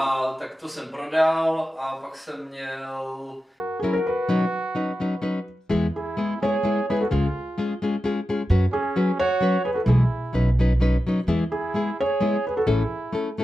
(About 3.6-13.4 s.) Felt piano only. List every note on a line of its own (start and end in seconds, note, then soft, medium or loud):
3.60 3.83 A#4 medium
3.80 3.93 G#4 medium
3.93 4.08 A#4 medium
4.07 5.45 B4 medium
5.96 6.45 G#4 medium
6.43 6.91 C#5 medium
6.90 7.01 B4 medium
7.00 7.10 A4 medium
7.11 7.78 G#4 medium
8.73 9.21 G#4 medium
9.19 9.67 C#5 loud
9.65 9.76 B4 medium
9.75 9.87 A4 medium
9.88 10.55 G#4 medium
11.52 12.01 G#4 medium
12.00 12.43 C#5 loud
12.47 12.56 B4 medium
12.57 12.68 A4 medium
12.67 13.34 G#4 medium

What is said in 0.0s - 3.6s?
a tak to jsem prodal a pak jsem měl